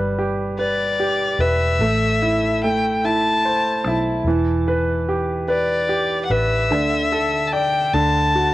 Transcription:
0, 0, Header, 1, 4, 480
1, 0, Start_track
1, 0, Key_signature, 1, "major"
1, 0, Tempo, 818889
1, 1054, Time_signature, 6, 3, 24, 8
1, 5001, End_track
2, 0, Start_track
2, 0, Title_t, "Violin"
2, 0, Program_c, 0, 40
2, 346, Note_on_c, 0, 74, 71
2, 823, Note_on_c, 0, 76, 75
2, 831, Note_off_c, 0, 74, 0
2, 1538, Note_off_c, 0, 76, 0
2, 1545, Note_on_c, 0, 79, 77
2, 1786, Note_on_c, 0, 81, 85
2, 1794, Note_off_c, 0, 79, 0
2, 2320, Note_off_c, 0, 81, 0
2, 3223, Note_on_c, 0, 74, 70
2, 3633, Note_off_c, 0, 74, 0
2, 3663, Note_on_c, 0, 78, 45
2, 3698, Note_on_c, 0, 76, 72
2, 3707, Note_off_c, 0, 78, 0
2, 4378, Note_on_c, 0, 81, 54
2, 4387, Note_off_c, 0, 76, 0
2, 4408, Note_on_c, 0, 79, 77
2, 4417, Note_off_c, 0, 81, 0
2, 4653, Note_on_c, 0, 81, 81
2, 4662, Note_off_c, 0, 79, 0
2, 5001, Note_off_c, 0, 81, 0
2, 5001, End_track
3, 0, Start_track
3, 0, Title_t, "Grand piano"
3, 0, Program_c, 1, 0
3, 0, Control_c, 1, 64, 127
3, 0, Note_on_c, 1, 55, 54
3, 0, Note_on_c, 1, 71, 44
3, 109, Note_on_c, 1, 67, 39
3, 336, Note_off_c, 1, 71, 0
3, 345, Note_on_c, 1, 71, 39
3, 576, Note_off_c, 1, 67, 0
3, 585, Note_on_c, 1, 67, 41
3, 813, Note_off_c, 1, 71, 0
3, 822, Note_on_c, 1, 71, 50
3, 1037, Note_off_c, 1, 55, 0
3, 1045, Note_off_c, 1, 67, 0
3, 1051, Note_off_c, 1, 71, 0
3, 1061, Control_c, 1, 64, 0
3, 1061, Note_on_c, 1, 57, 50
3, 1162, Control_c, 1, 64, 127
3, 1303, Note_on_c, 1, 64, 45
3, 1540, Note_off_c, 1, 57, 0
3, 1548, Note_on_c, 1, 57, 41
3, 1776, Note_off_c, 1, 64, 0
3, 1785, Note_on_c, 1, 64, 46
3, 2024, Note_on_c, 1, 72, 41
3, 2261, Note_off_c, 1, 64, 0
3, 2270, Note_on_c, 1, 64, 48
3, 2477, Note_off_c, 1, 57, 0
3, 2484, Note_off_c, 1, 72, 0
3, 2495, Note_off_c, 1, 64, 0
3, 2502, Control_c, 1, 64, 0
3, 2505, Note_on_c, 1, 52, 53
3, 2591, Control_c, 1, 64, 127
3, 2742, Note_on_c, 1, 71, 47
3, 2982, Note_on_c, 1, 67, 42
3, 3206, Note_off_c, 1, 71, 0
3, 3214, Note_on_c, 1, 71, 45
3, 3445, Note_off_c, 1, 67, 0
3, 3454, Note_on_c, 1, 67, 44
3, 3688, Note_off_c, 1, 71, 0
3, 3696, Note_on_c, 1, 71, 49
3, 3915, Note_off_c, 1, 52, 0
3, 3919, Note_off_c, 1, 67, 0
3, 3927, Note_off_c, 1, 71, 0
3, 3931, Note_on_c, 1, 50, 45
3, 3941, Control_c, 1, 64, 0
3, 4031, Control_c, 1, 64, 127
3, 4175, Note_on_c, 1, 69, 48
3, 4413, Note_on_c, 1, 74, 45
3, 4630, Note_off_c, 1, 50, 0
3, 4639, Note_off_c, 1, 69, 0
3, 4645, Note_off_c, 1, 74, 0
3, 4654, Note_on_c, 1, 50, 55
3, 4660, Control_c, 1, 64, 0
3, 4765, Control_c, 1, 64, 127
3, 4896, Note_on_c, 1, 66, 45
3, 5001, Note_off_c, 1, 50, 0
3, 5001, Note_off_c, 1, 66, 0
3, 5001, End_track
4, 0, Start_track
4, 0, Title_t, "Fingered electric bass"
4, 0, Program_c, 2, 33
4, 0, Note_on_c, 2, 31, 76
4, 791, Note_off_c, 2, 31, 0
4, 813, Note_on_c, 2, 28, 68
4, 1039, Note_off_c, 2, 28, 0
4, 1050, Note_on_c, 2, 33, 74
4, 2250, Note_off_c, 2, 33, 0
4, 2250, Note_on_c, 2, 35, 69
4, 2477, Note_off_c, 2, 35, 0
4, 2486, Note_on_c, 2, 28, 74
4, 3666, Note_off_c, 2, 28, 0
4, 3691, Note_on_c, 2, 33, 69
4, 3935, Note_off_c, 2, 33, 0
4, 3935, Note_on_c, 2, 38, 75
4, 4630, Note_off_c, 2, 38, 0
4, 4652, Note_on_c, 2, 38, 74
4, 5001, Note_off_c, 2, 38, 0
4, 5001, End_track
0, 0, End_of_file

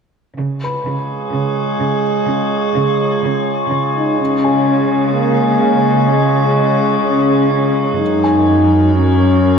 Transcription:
0, 0, Header, 1, 5, 480
1, 0, Start_track
1, 0, Tempo, 476190
1, 387, Time_signature, 4, 2, 24, 8
1, 9657, End_track
2, 0, Start_track
2, 0, Title_t, "Grand piano"
2, 0, Program_c, 0, 0
2, 583, Control_c, 0, 64, 127
2, 639, Note_on_c, 0, 71, 18
2, 646, Note_on_c, 0, 83, 26
2, 2033, Note_off_c, 0, 71, 0
2, 2036, Note_off_c, 0, 83, 0
2, 4247, Control_c, 0, 64, 0
2, 4384, Control_c, 0, 64, 127
2, 4475, Note_on_c, 0, 68, 22
2, 4478, Note_on_c, 0, 80, 34
2, 5651, Note_on_c, 0, 77, 25
2, 5871, Note_off_c, 0, 68, 0
2, 5872, Note_off_c, 0, 80, 0
2, 7059, Note_off_c, 0, 77, 0
2, 8085, Control_c, 0, 64, 0
2, 8281, Control_c, 0, 64, 127
2, 8303, Note_on_c, 0, 80, 36
2, 9657, Note_off_c, 0, 80, 0
2, 9657, End_track
3, 0, Start_track
3, 0, Title_t, "Synth drone"
3, 0, Program_c, 1, 95
3, 392, Note_on_c, 1, 65, 48
3, 393, Note_on_c, 1, 68, 50
3, 394, Note_on_c, 1, 56, 46
3, 395, Note_on_c, 1, 73, 50
3, 4189, Note_off_c, 1, 65, 0
3, 4190, Note_off_c, 1, 56, 0
3, 4190, Note_off_c, 1, 68, 0
3, 4191, Note_off_c, 1, 73, 0
3, 4226, Note_on_c, 1, 68, 49
3, 4227, Note_on_c, 1, 56, 49
3, 4229, Note_on_c, 1, 65, 54
3, 4229, Note_on_c, 1, 73, 50
3, 8026, Note_off_c, 1, 68, 0
3, 8027, Note_off_c, 1, 56, 0
3, 8028, Note_off_c, 1, 65, 0
3, 8028, Note_off_c, 1, 73, 0
3, 8057, Note_on_c, 1, 70, 56
3, 8058, Note_on_c, 1, 54, 55
3, 8058, Note_on_c, 1, 66, 54
3, 8059, Note_on_c, 1, 73, 53
3, 9657, Note_off_c, 1, 54, 0
3, 9657, Note_off_c, 1, 66, 0
3, 9657, Note_off_c, 1, 70, 0
3, 9657, Note_off_c, 1, 73, 0
3, 9657, End_track
4, 0, Start_track
4, 0, Title_t, "French horn section"
4, 0, Program_c, 2, 60
4, 3994, Note_on_c, 2, 63, 44
4, 4214, Note_off_c, 2, 63, 0
4, 4225, Note_on_c, 2, 61, 40
4, 5178, Note_on_c, 2, 58, 48
4, 5186, Note_off_c, 2, 61, 0
4, 6140, Note_on_c, 2, 56, 39
4, 6143, Note_off_c, 2, 58, 0
4, 7102, Note_on_c, 2, 61, 51
4, 7104, Note_off_c, 2, 56, 0
4, 7565, Note_off_c, 2, 61, 0
4, 7578, Note_on_c, 2, 61, 50
4, 7817, Note_off_c, 2, 61, 0
4, 8061, Note_on_c, 2, 63, 66
4, 8984, Note_off_c, 2, 63, 0
4, 9030, Note_on_c, 2, 61, 52
4, 9657, Note_off_c, 2, 61, 0
4, 9657, End_track
5, 0, Start_track
5, 0, Title_t, "Cello section"
5, 0, Program_c, 3, 48
5, 383, Note_on_c, 3, 49, 32
5, 787, Note_off_c, 3, 49, 0
5, 862, Note_on_c, 3, 49, 32
5, 1266, Note_off_c, 3, 49, 0
5, 1338, Note_on_c, 3, 49, 33
5, 1744, Note_off_c, 3, 49, 0
5, 1819, Note_on_c, 3, 49, 36
5, 2225, Note_off_c, 3, 49, 0
5, 2301, Note_on_c, 3, 49, 44
5, 2706, Note_off_c, 3, 49, 0
5, 2778, Note_on_c, 3, 49, 47
5, 3184, Note_off_c, 3, 49, 0
5, 3260, Note_on_c, 3, 49, 46
5, 3665, Note_off_c, 3, 49, 0
5, 3737, Note_on_c, 3, 49, 45
5, 4143, Note_off_c, 3, 49, 0
5, 4221, Note_on_c, 3, 49, 35
5, 8023, Note_off_c, 3, 49, 0
5, 8061, Note_on_c, 3, 42, 40
5, 9657, Note_off_c, 3, 42, 0
5, 9657, End_track
0, 0, End_of_file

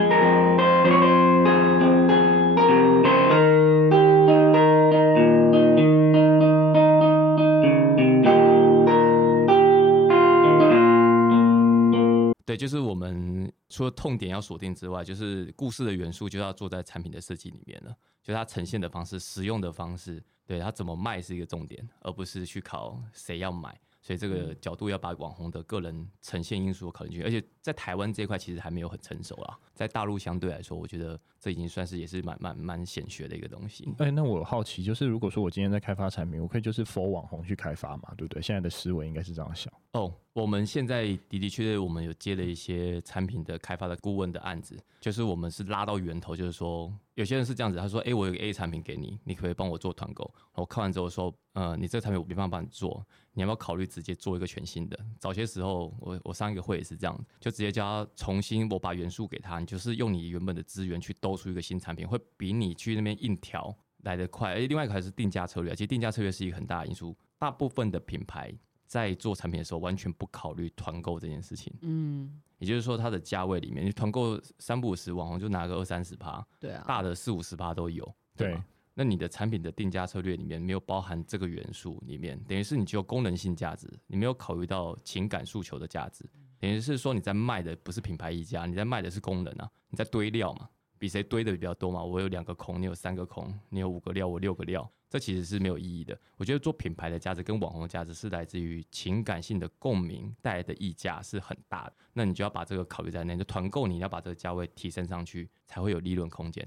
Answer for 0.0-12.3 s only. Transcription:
0, 0, Header, 1, 2, 480
1, 0, Start_track
1, 0, Tempo, 616016
1, 653, Time_signature, 4, 2, 24, 8
1, 9608, End_track
2, 0, Start_track
2, 0, Title_t, "Clean electric guitar"
2, 0, Program_c, 0, 27
2, 0, Note_on_c, 0, 41, 70
2, 0, Note_on_c, 0, 56, 46
2, 0, Note_on_c, 0, 68, 95
2, 83, Note_on_c, 0, 70, 87
2, 161, Note_off_c, 0, 41, 0
2, 170, Note_on_c, 0, 41, 64
2, 174, Note_off_c, 0, 68, 0
2, 177, Note_on_c, 0, 60, 47
2, 453, Note_off_c, 0, 70, 0
2, 456, Note_on_c, 0, 72, 98
2, 633, Note_off_c, 0, 56, 0
2, 650, Note_off_c, 0, 41, 0
2, 651, Note_off_c, 0, 72, 0
2, 659, Note_on_c, 0, 41, 71
2, 663, Note_on_c, 0, 72, 88
2, 705, Note_off_c, 0, 72, 0
2, 708, Note_on_c, 0, 73, 83
2, 774, Note_off_c, 0, 73, 0
2, 794, Note_on_c, 0, 72, 101
2, 1130, Note_off_c, 0, 60, 0
2, 1133, Note_on_c, 0, 68, 94
2, 1409, Note_on_c, 0, 60, 61
2, 1615, Note_off_c, 0, 68, 0
2, 1623, Note_off_c, 0, 72, 0
2, 1629, Note_on_c, 0, 68, 92
2, 2000, Note_off_c, 0, 68, 0
2, 2004, Note_on_c, 0, 70, 90
2, 2093, Note_on_c, 0, 48, 65
2, 2366, Note_off_c, 0, 48, 0
2, 2369, Note_on_c, 0, 49, 64
2, 2378, Note_on_c, 0, 72, 97
2, 2552, Note_off_c, 0, 60, 0
2, 2569, Note_off_c, 0, 70, 0
2, 2569, Note_on_c, 0, 51, 70
2, 2575, Note_off_c, 0, 49, 0
2, 2578, Note_on_c, 0, 70, 97
2, 2580, Note_off_c, 0, 41, 0
2, 2580, Note_off_c, 0, 72, 0
2, 3047, Note_off_c, 0, 70, 0
2, 3050, Note_on_c, 0, 67, 84
2, 3334, Note_on_c, 0, 63, 66
2, 3534, Note_off_c, 0, 67, 0
2, 3537, Note_on_c, 0, 70, 88
2, 3827, Note_off_c, 0, 63, 0
2, 3831, Note_on_c, 0, 63, 47
2, 4024, Note_on_c, 0, 46, 64
2, 4307, Note_off_c, 0, 63, 0
2, 4310, Note_on_c, 0, 63, 52
2, 4491, Note_off_c, 0, 51, 0
2, 4500, Note_on_c, 0, 51, 72
2, 4501, Note_off_c, 0, 46, 0
2, 4781, Note_off_c, 0, 63, 0
2, 4784, Note_on_c, 0, 63, 49
2, 4983, Note_off_c, 0, 63, 0
2, 4992, Note_on_c, 0, 63, 49
2, 5247, Note_off_c, 0, 63, 0
2, 5256, Note_on_c, 0, 63, 64
2, 5454, Note_off_c, 0, 63, 0
2, 5463, Note_on_c, 0, 63, 51
2, 5735, Note_off_c, 0, 63, 0
2, 5747, Note_on_c, 0, 63, 43
2, 5948, Note_on_c, 0, 49, 61
2, 6216, Note_off_c, 0, 49, 0
2, 6219, Note_on_c, 0, 48, 62
2, 6400, Note_off_c, 0, 63, 0
2, 6416, Note_off_c, 0, 70, 0
2, 6418, Note_off_c, 0, 51, 0
2, 6419, Note_off_c, 0, 48, 0
2, 6422, Note_on_c, 0, 46, 65
2, 6427, Note_on_c, 0, 51, 47
2, 6433, Note_on_c, 0, 63, 41
2, 6437, Note_on_c, 0, 67, 88
2, 6906, Note_off_c, 0, 67, 0
2, 6913, Note_on_c, 0, 70, 94
2, 7384, Note_off_c, 0, 70, 0
2, 7390, Note_on_c, 0, 67, 90
2, 7872, Note_on_c, 0, 65, 89
2, 8124, Note_off_c, 0, 51, 0
2, 8134, Note_on_c, 0, 51, 47
2, 8240, Note_off_c, 0, 63, 0
2, 8259, Note_on_c, 0, 63, 72
2, 8327, Note_off_c, 0, 46, 0
2, 8336, Note_on_c, 0, 46, 70
2, 8337, Note_off_c, 0, 51, 0
2, 8339, Note_off_c, 0, 65, 0
2, 8342, Note_off_c, 0, 67, 0
2, 8348, Note_on_c, 0, 65, 82
2, 8349, Note_off_c, 0, 63, 0
2, 8816, Note_on_c, 0, 58, 46
2, 9289, Note_off_c, 0, 58, 0
2, 9299, Note_on_c, 0, 58, 49
2, 9608, Note_off_c, 0, 46, 0
2, 9608, Note_off_c, 0, 58, 0
2, 9608, Note_off_c, 0, 65, 0
2, 9608, End_track
0, 0, End_of_file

